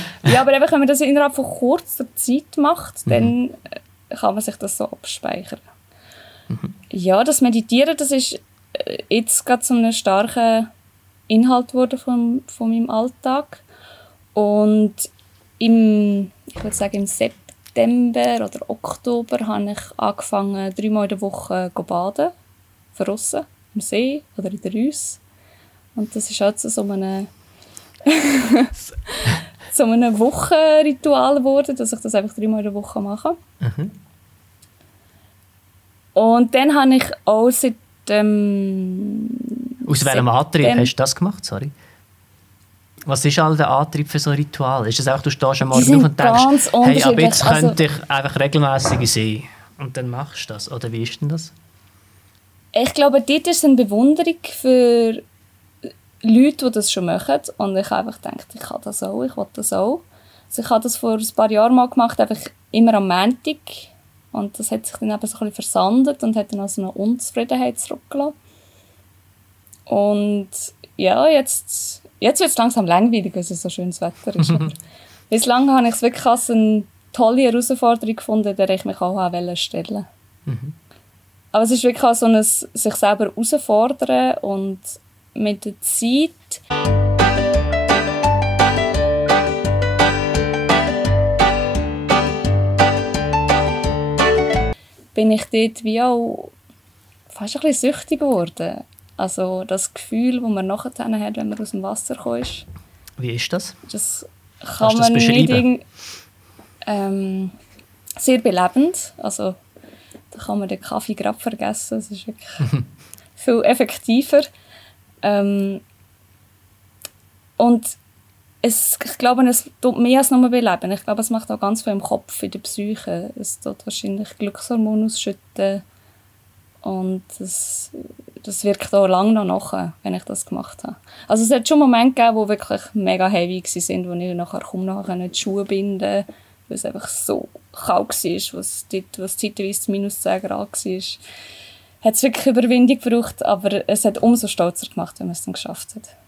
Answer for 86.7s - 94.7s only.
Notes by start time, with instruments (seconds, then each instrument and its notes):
Already playing: five-string banjo D3 B3 D4, steel-string acoustic guitar D3 G3 B3 G4
86.85 upright bass G1, steel-string acoustic guitar G2
87.19 steel-string acoustic guitar D3 G3 B3 G4, five-string banjo G3 B3 D4, mandolin B3 G4 D5 G5
87.36 steel-string acoustic guitar B3 G4, resonator guitar played with a steel bar D5
87.54 upright bass D2, steel-string acoustic guitar D3, resonator guitar played with a steel bar D5
87.72 resonator guitar played with a steel bar E5
87.88 steel-string acoustic guitar D3 G3 B3 G4, five-string banjo G3 B3 D4, mandolin B3 G4 D5 G5
88.07 resonator guitar played with a steel bar D5
88.23 upright bass G1, steel-string acoustic guitar G2, resonator guitar played with a steel bar A5
88.42 resonator guitar played with a steel bar G5
88.59 steel-string acoustic guitar D3 G3 B3 G4, five-string banjo G3 B3 D4, mandolin B3 G4 D5 G5
88.76 steel-string acoustic guitar B3 G4, resonator guitar played with a steel bar E5
88.94 upright bass D2, steel-string acoustic guitar D3, resonator guitar played with a steel bar D5
89.28 steel-string acoustic guitar D3 G3 B3 G4, five-string banjo G3 B3 D4, mandolin B3 G4 D5 G5, resonator guitar played with a steel bar B4
89.47 steel-string acoustic guitar B3 G4
89.64 upright bass G1, steel-string acoustic guitar G2
89.82 resonator guitar played with a steel bar B4
89.99 steel-string acoustic guitar D3 G3 B3 G4, five-string banjo G3 B3 D4, mandolin B3 G4 D5 G5
90.34 upright bass D2, steel-string acoustic guitar D3, resonator guitar played with a steel bar G5
90.53 resonator guitar played with a steel bar G5
90.69 steel-string acoustic guitar D3 G3 B3 G4, five-string banjo G3 B3 D4, mandolin B3 G4 D5 G5, resonator guitar played with a steel bar E5
90.87 steel-string acoustic guitar B3 G4, resonator guitar played with a steel bar D5
91.04 upright bass G1, steel-string acoustic guitar G2, resonator guitar played with a steel bar D5
91.39 steel-string acoustic guitar D3 G3 B3 G4, five-string banjo G3 B3 D4, mandolin B3 G4 D5 G5
91.75 upright bass D2, steel-string acoustic guitar D3
92.09 steel-string acoustic guitar D3 G3 B3 G4, five-string banjo G3 B3 D4, mandolin B3 G4 D5 G5
92.27 steel-string acoustic guitar B3 G4
92.44 upright bass G1, steel-string acoustic guitar G2
92.78 steel-string acoustic guitar D3 G3 B3 G4, five-string banjo G3 B3 D4, mandolin B3 G4 D5 G5
92.97 steel-string acoustic guitar B3 G4, resonator guitar played with a steel bar G5
93.14 upright bass D2, steel-string acoustic guitar D3, resonator guitar played with a steel bar G5
93.33 resonator guitar played with a steel bar A5
93.48 steel-string acoustic guitar D3 G3 B3 G4, five-string banjo G3 B3 D4, mandolin B3 G4 D5 G5
93.66 steel-string acoustic guitar B3 G4, resonator guitar played with a steel bar G5
93.84 upright bass D2, steel-string acoustic guitar D3
94.18 steel-string acoustic guitar D3 A3 D4 F#4, mandolin A3 F#4 D5 A5, five-string banjo A3 D4
94.35 steel-string acoustic guitar D4 F#4, resonator guitar played with a steel bar F#5
94.50 steel-string acoustic guitar A2, resonator guitar played with a steel bar E5
94.54 upright bass A1, resonator guitar played with a steel bar F#5